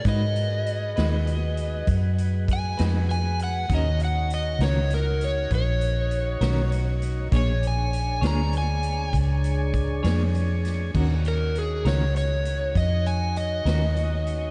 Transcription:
<<
  \new Staff \with { instrumentName = "Electric slide guitar" } { \time 12/8 \key ees \minor \tempo 4. = 66 ees''2. r4 aes''8 r8 aes''8 ges''8 | ees''8 ges''8 ees''8 des''8 bes'8 des''8 des''2 r4 | cis''8 aes''4 bes''8 aes''4 r2. | r8 bes'8 aes'8 des''8 des''4 ees''8 aes''8 ees''2 | }
  \new Staff \with { instrumentName = "Tonewheel organ" } { \time 12/8 \key ees \minor <ges' aes' ces''>1. | <ees' ges' des''>1. | <d' aes' cis''>1. | <ees' ges' des''>1. | }
  \new Staff \with { instrumentName = "Clean electric guitar" } { \time 12/8 \key ees \minor <aes ees' ges' ces''>8 r4 <aes ees' ges' ces''>8 r2 r8 <aes ees' ges' ces''>8 r4 | <ees des' ges' bes'>8 r4 <ees des' ges' bes'>8 r2 r8 <ees des' ges' bes'>8 r4 | <bes d' aes' cis''>8 r4 <bes d' aes' cis''>8 r2 r8 <bes d' aes' cis''>8 r4 | <ees des' ges' bes'>8 r4 <ees des' ges' bes'>8 r2 r8 <ees des' ges' bes'>8 r4 | }
  \new Staff \with { instrumentName = "Fingered electric bass" } { \clef bass \time 12/8 \key ees \minor aes,4. ees,4. ges,4. f,4. | ees,4. des,4. bes,,4. ces,4. | bes,,4. d,4. cis,4. f,4. | ees,4. des,4. f,4. ees,4. | }
  \new DrumStaff \with { instrumentName = "Drums" } \drummode { \time 12/8 <hh bd>8 hh8 hh8 <hh sn>8 hh8 hh8 <hh bd>8 hh8 <hh bd>8 <hh sn>8 hh8 hh8 | <hh bd>8 hh8 hh8 <hh sn>8 hh8 hh8 <hh bd>8 hh8 hh8 <hh sn>8 hh8 hh8 | <hh bd>8 hh8 hh8 <hh sn>8 hh8 hh8 <hh bd>8 hh8 <hh bd>8 <hh sn>8 hh8 <hh sn>8 | <cymc bd>8 hh8 hh8 <hh sn>8 hh8 hh8 <hh bd>8 hh8 hh8 <hh sn>8 hh8 hh8 | }
>>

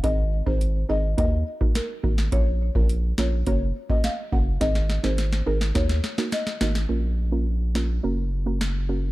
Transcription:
<<
  \new Staff \with { instrumentName = "Marimba" } { \time 4/4 \key bes \minor \tempo 4 = 105 ees''16 r8 c''8 r16 ees''8 ees''8. r16 bes'8. r16 | des''16 r8 bes'8 r16 des''8 des''16 r8 ees''16 f''16 r16 ges''16 r16 | ees''16 r8 c''8 r16 bes'8 des''8. r16 ees''8. r16 | r1 | }
  \new Staff \with { instrumentName = "Synth pluck" } { \time 4/4 \key bes \minor <c' ees' aes' bes'>8. <c' ees' aes' bes'>16 r8 <c' ees' aes' bes'>16 r16 <bes ees' ges' bes'>16 r8 <bes ees' ges' bes'>16 r8 <bes ees' ges' bes'>16 r16 | <bes des' f' bes'>8. <bes des' f' bes'>16 r8 <bes des' f' bes'>16 r16 <bes des' ges' bes'>16 r8 <bes des' ges' bes'>16 r8 <bes des' ges' bes'>16 r16 | <c' ees' aes' bes'>8. <c' ees' aes' bes'>16 r8 <c' ees' aes' bes'>16 r16 <bes ees' ges' bes'>16 r8 <bes ees' ges' bes'>16 r8 <bes ees' ges' bes'>16 r16 | <bes des' f' bes'>8. <bes des' f' bes'>16 r8 <bes des' f' bes'>16 r16 <bes des' ges' bes'>16 r8 <bes des' ges' bes'>16 r8 <bes des' ges' bes'>16 r16 | }
  \new Staff \with { instrumentName = "Sub bass" } { \clef bass \time 4/4 \key bes \minor aes,,8. aes,,8. aes,,8 ees,8 r4 aes,,8 | bes,,8. bes,,8. bes,,8 ges,,8 r4 ges,,8 | aes,,8. aes,,8. aes,,8 ees,8 r4 aes,,8 | bes,,2 ges,,2 | }
  \new DrumStaff \with { instrumentName = "Drums" } \drummode { \time 4/4 <hh bd>8. bd16 hh4 <hh bd>8. bd16 <hh sn>8 bd16 sn16 | <hh bd>8. bd16 hh8 sn8 <hh bd>8. bd16 <hh sn>8 bd8 | <hh bd sn>16 sn16 sn16 sn16 <hh sn>16 sn8 sn16 <hh bd sn>16 sn16 sn16 sn16 <hh sn>16 sn16 sn16 sn16 | r4 r8 sn8 r4 sn4 | }
>>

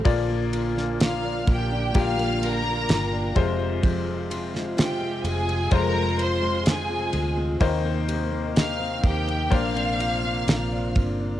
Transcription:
<<
  \new Staff \with { instrumentName = "Violin section" } { \time 4/4 \key bes \major \tempo 4 = 63 r4 <f'' f'''>8 <g' g''>8 <f'' f'''>8 <bes' bes''>4 r8 | r4 <g' g''>8 <aes' aes''>8 <bes' bes''>8 <c'' c'''>8 <aes' aes''>8. r16 | r4 <f'' f'''>8 <g' g''>8 <f'' f'''>4. r8 | }
  \new Staff \with { instrumentName = "Upright piano" } { \time 4/4 \key bes \major <bes f' d''>2 <bes f' g'>4. <aes f' c''>8~ | <aes f' c''>4. r8 <aes f' c''>2 | <bes ees' c''>2 <bes d' c''>2 | }
  \new Staff \with { instrumentName = "Upright piano" } { \clef bass \time 4/4 \key bes \major <bes, f>4. r2 c8~ | c4 r2. | ees4. r2 r8 | }
  \new Staff \with { instrumentName = "Steel-string acoustic guitar" } { \time 4/4 \key bes \major bes,16 bes16 f'16 bes16 f'16 d'16 bes16 d'16 bes,16 bes16 f'16 bes16 f'16 d'16 f,16 c'16 | f,16 aes16 f'16 aes16 f'16 c'16 aes16 c'16 f,16 aes16 f'16 aes16 f'16 c'16 aes16 c'16 | ees16 bes16 g'16 bes16 g'16 c'16 bes16 c'16 bes,16 c'16 f'16 c'16 f'16 d'16 c'16 d'16 | }
  \new Staff \with { instrumentName = "Tonewheel organ" } { \time 4/4 \key bes \major f'1~ | f'1 | ees'2 d'2 | }
  \new Staff \with { instrumentName = "Tonewheel organ" } { \clef bass \time 4/4 \key bes \major << { bes2.~ bes8 aes8~ | aes1 | bes1 | } \\ { d2.~ d8 c8~ | c1~ | c1 | } >> }
  \new Staff \with { instrumentName = "Fingered electric bass" } { \clef bass \time 4/4 \key bes \major bes,,4. bes,,8 bes,,4 g,,8 f,,8~ | f,,4. f,,8 f,,4. d,8 | ees,4. ees,8 bes,,4 bes,,8 g,,8 | }
  \new DrumStaff \with { instrumentName = "Drums" } \drummode { \time 4/4 <bd cymr>8 cymr16 sn16 <cymr sn>8 <bd cymr>8 <bd cymr>16 cymr16 cymr8 <cymr sn>8 <bd cymr>8 | <bd cymr>8 cymr16 sn16 <cymr sn>8 cymr16 cymr16 <bd cymr>8 cymr8 <cymr sn>8 cymr8 | <bd cymr>8 cymr8 <cymr sn>8 <bd cymr>16 cymr16 <bd cymr>16 cymr16 cymr8 <cymr sn>8 <bd cymr>8 | }
>>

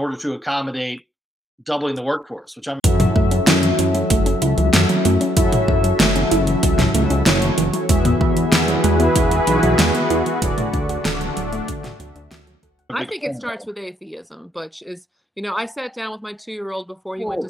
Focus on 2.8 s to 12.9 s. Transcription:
<<
  \new Staff \with { instrumentName = "Analog polysynth" } { \time 4/4 \key fis \minor \tempo 4 = 95 <fis cis' e' fis' a' e''>2. <fis cis' e' fis' a' e''>4 | <fis cis' e' fis' a' e''>2~ <fis cis' e' fis' a' e''>8 <fis cis' e' fis' a' e''>8 <fis cis' e' fis' a' cis''>4 | <e b e' fis' gis' e''>2. <e gis'>4 | <d fis' a' d''>2~ <d fis' a' d''>8 <d fis' a' e''>4 <d fis' a' fis''>8 | }
  \new Staff \with { instrumentName = "Analog synth pad" } { \time 4/4 \key fis \minor r1 | r1 | <e e' fis' gis' b'>1 | <a d'>1 | }
  \new Staff \with { instrumentName = "Synth arpeggio sound" } { \clef bass \time 4/4 \key fis \minor e16 fis16 a16 cis'16 e'16 e16 e16 fis16 a16 cis'16 e'16 e16 e16 fis16 a16 cis'16 | e'16 e16 e16 fis16 a16 cis'16 e'16 e16 e16 fis16 a16 cis'16 e'16 e16 e16 fis16 | gis16 b16 e'16 e16 e16 fis16 gis16 b16 e'16 e16 e16 fis16 gis16 b16 e'16 e16 | fis16 a16 d'16 fis'16 a'16 fis16 fis16 a16 d'16 fis'16 fis16 d'16 fis'16 fis16 a'16 fis''16 | }
  \new Staff \with { instrumentName = "Analog synth bass" } { \clef bass \time 4/4 \key fis \minor fis,8 fis,8 fis,8 fis,8 fis,,8 cis,16 cis,16 fis,16 r16 fis,16 r16 | fis,,16 r16 fis,8 fis,,8 fis,,8 cis,8 cis,16 cis,16 fis,,8 fis,,16 r16 | e,8 e,8 e,8 e,8 e,,8 b,,16 b,,16 e,16 r16 e,16 r16 | d,,16 r16 d,8 d,,8 d,,8 d,8 d,16 d,16 d,8 d,8 | }
  \new DrumStaff \with { instrumentName = "Drums" } \drummode { \time 4/4 <hh bd>16 <hh toml>16 bd16 hh16 <hh sn>16 hh16 hh16 hh16 <hh bd>16 hh16 hh16 hh16 <hh sn>16 hh16 hh16 hh16 | <hh bd>16 <hh toml>16 bd16 hh16 <hh sn>16 hh16 hh16 hh16 <hh bd>16 <hh sn toml>16 hh16 hh16 <hh sn>16 hh16 hh16 hh16 | <hh bd>16 <hh toml>16 bd16 hh16 <hh sn>16 hh16 hh16 hh16 <hh bd>16 hh16 hh16 hh16 <hh sn>16 hh16 hh16 hh16 | <hh bd>16 <hh toml>16 <hh bd>16 hh16 <hh sn>16 hh16 hh16 hh16 <hh bd>16 <hh sn toml>16 hh16 hh16 <hh sn>16 hh16 <hh bd>16 hh16 | }
>>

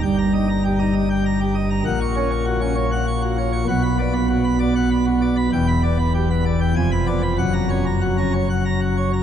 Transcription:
<<
  \new Staff \with { instrumentName = "Pipe organ" } { \time 3/4 \key ees \lydian \tempo 4 = 98 g''16 bes''16 ees''16 bes''16 g'16 bes''16 ees''16 g''16 bes''16 g'16 ees''16 bes''16 | \key fis \phrygian fis''16 cis'''16 cis''16 cis'''16 fis'16 cis'''16 cis''16 fis''16 cis'''16 fis'16 cis''16 cis'''16 | fis''16 b''16 d''16 b''16 fis'16 b''16 d''16 fis''16 b''16 fis'16 d''16 b''16 | g''16 b''16 d''16 b''16 g'16 b''16 d''16 g''16 aes''16 ces'''16 d''16 ces'''16 |
fis''16 ais''16 cis''16 ais''16 fis'16 ais''16 cis''16 fis''16 ais''16 fis'16 cis''16 ais''16 | }
  \new Staff \with { instrumentName = "Pipe organ" } { \clef bass \time 3/4 \key ees \lydian << { g,8 ees'16 r8 ees'16 r4. | \key fis \phrygian ais,8 cis'16 r8 cis'16 r4. | b,8 b16 r8 b16 r4. | e,8 b16 r8 b16 r8 f,8 ces'16 r16 |
fis,8 cis'16 r8 cis'16 r4. | } \\ { g,,2. | ais,,2. | b,,2. | e,,2 f,,4 |
fis,,2. | } >> }
>>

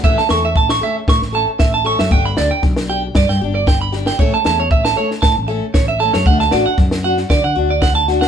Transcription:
<<
  \new Staff \with { instrumentName = "Clean electric guitar" } { \time 4/4 \key a \mixolydian \tempo 4 = 116 e''16 a''16 cis'''16 e''16 a''16 cis'''16 e''16 r16 cis'''16 r16 a''16 r16 e''16 a''16 cis'''16 e''16 | g''16 b''16 d''16 g''16 r8 g''16 r16 d''16 g''16 r16 d''16 g''16 b''16 r16 g''16 | cis''16 a''16 a''16 cis''16 e''16 a''16 cis''16 r16 a''16 r8. cis''16 e''16 a''16 cis''16 | fis''16 a''16 d''16 fis''16 r8 fis''16 r16 d''16 fis''16 r16 d''16 fis''16 a''16 r16 fis''16 | }
  \new Staff \with { instrumentName = "Steel-string acoustic guitar" } { \time 4/4 \key a \mixolydian <e a cis' a'>8 <a cis' a'>8 r8 <a cis' a'>8 r8 <a cis' a'>8 r8 <a cis' a'>8 | <b d' g'>8 d'8 r8 <d' g'>8 r8 <d' g'>8 r8 <d' g'>8 | <e a cis' a'>8 <a cis'>8 r8 <a cis' a'>8 r8 <a cis' a'>8 r8 <a cis' a'>8 | <a d' fis'>8 <d' fis'>8 r8 <d' fis'>8 r8 <d' fis'>8 r8 <d' fis'>8 | }
  \new Staff \with { instrumentName = "Fretless electric bass" } { \clef bass \time 4/4 \key a \mixolydian a,,16 r16 e,8 a,,8 r8 a,16 a,,8 r16 a,,8. fis,16 | g,,8 d,16 r16 b,,4 g,16 g,16 g,,4. | a,,16 r16 e,8 a,,8 r8 a,16 a,,8 r16 a,,8. fis,16 | d,8 a,,16 r16 fis,4 d16 d16 d,4. | }
  \new DrumStaff \with { instrumentName = "Drums" } \drummode { \time 4/4 bd16 sn16 sn8 bd16 sn8. <bd sn>16 sn8. <bd sn>8. sn16 | bd8 sn8 <bd sn>16 sn8. <bd sn>16 sn8. <bd sn>8 sn16 sn16 | bd8 sn8 bd16 sn8 sn16 <bd sn>4 <bd sn>8. sn16 | bd16 sn16 sn8 <bd sn>16 sn8 sn16 <bd sn>4 <bd sn>8 sn16 sn16 | }
>>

